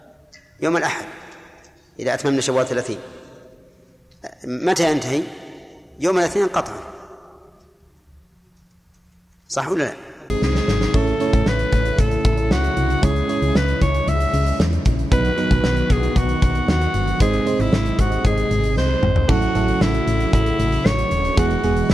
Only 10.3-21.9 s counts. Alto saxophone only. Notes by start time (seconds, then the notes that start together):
Already playing: G#4
10.44 G#4
10.96 A4
11.48 B4
12.00 A4
12.52 F#4
13.04 G#4
13.56 B4
13.82 C#5
14.08 E5
15.13 B4
15.91 G#4
16.17 F#4
16.70 F#4
17.22 G#4
17.61 E4
18.00 F#4
18.26 G#4
18.78 C5
19.30 F#4
19.82 E4
20.34 E4
20.86 C#5
21.39 F#4
21.91 E4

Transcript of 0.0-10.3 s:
يوم الأحد إذا أتممنا شوال 30 متى ينتهي؟ يوم الاثنين قطعا. صح ولا لا؟